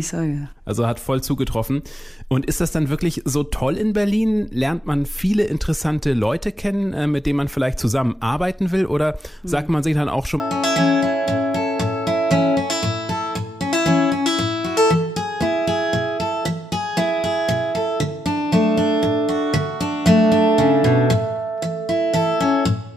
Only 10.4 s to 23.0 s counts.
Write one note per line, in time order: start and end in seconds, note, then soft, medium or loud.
10.40 10.71 A2 medium
10.40 10.51 C#4 medium
10.40 10.50 E4 soft
10.40 11.54 A4 soft
10.51 10.63 C#4 medium
10.63 11.01 E4 medium
10.76 11.23 E3 medium
10.76 12.31 C#4 medium
11.02 12.06 E4 medium
11.28 11.75 A2 medium
11.54 13.09 A4 medium
11.79 12.26 A2 medium
12.07 12.56 E4 medium
12.31 12.78 E3 medium
12.31 12.56 C#4 medium
12.57 12.70 C#4 medium
12.70 13.35 E4 medium
12.83 13.30 A2 medium
13.09 13.32 A4 medium
13.35 13.82 A2 medium
13.61 13.73 C#4 medium
13.73 14.11 E4 medium
13.86 14.33 E3 medium
13.86 14.10 C#4 medium
14.12 14.26 C#4 medium
14.26 14.90 E4 soft
14.38 14.85 A2 medium
14.64 14.77 F#4 medium
14.77 14.90 A4 soft
14.90 15.37 E3 medium
15.16 15.67 G#4 medium
15.41 15.88 B3 medium
15.41 16.42 E4 medium
15.67 16.19 G#4 medium
15.93 16.40 B2 medium
16.20 16.42 A4 medium
16.45 16.92 E3 medium
16.72 17.22 G#4 medium
16.97 17.43 B3 medium
16.97 17.97 E4 medium
17.24 17.74 G#4 medium
17.49 17.95 B2 medium
17.75 17.97 A4 medium
18.00 18.47 D3 medium
18.26 18.77 D4 medium
18.52 18.99 F#3 medium
18.52 20.06 A3 medium
18.77 19.52 D4 medium
19.03 19.50 A2 medium
19.29 21.10 F#4 medium
19.54 20.01 D3 medium
19.80 20.30 D4 medium
20.06 20.53 F#3 medium
20.06 22.40 A3 medium
20.32 21.07 D4 medium
20.58 20.84 C#3 medium
20.84 21.10 B2 medium
21.10 21.57 A2 medium
21.62 22.09 E3 medium
21.89 22.63 E4 medium
22.13 22.60 E3 medium
22.13 22.63 A4 medium
22.40 22.63 C#4 medium
22.65 22.96 A2 medium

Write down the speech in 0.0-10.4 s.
ich sagen? Also hat voll zugetroffen. Und ist das dann wirklich so toll in Berlin? Lernt man viele interessante Leute kennen, äh, mit denen man vielleicht zusammenarbeiten will? Oder mhm. sagt man sich dann auch schon